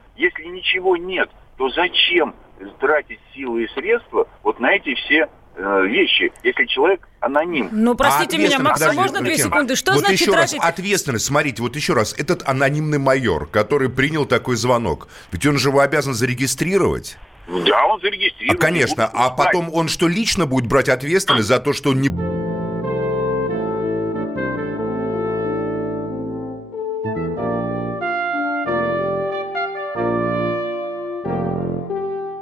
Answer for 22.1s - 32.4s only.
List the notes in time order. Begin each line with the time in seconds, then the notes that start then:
22.17 A1 A2 A4 C5
22.82 C2 C3 A4 C5
23.48 A1 A2 F4 A4
23.80 E4
24.13 A1 A2 D4 A4
24.35 C2 C3 C5
24.56 A1 A2 A4
24.77 A1 A2 C4 A4
25.11 F4
25.44 D4
26.08 C4
26.73 A4
27.04 A2 A3 A5
27.15 E2 E3 E5
27.36 A#1 F3 A#3 G4 D5
28.00 F4 F5
28.33 D4
28.66 F1 F3 A#3 F4 D5
28.98 G4
29.31 D5
29.54 F5
29.75 D5
29.94 A#1 F3 A#3 F4 D5
31.24 F1 F3 A#3 G4
31.56 F4
31.89 G4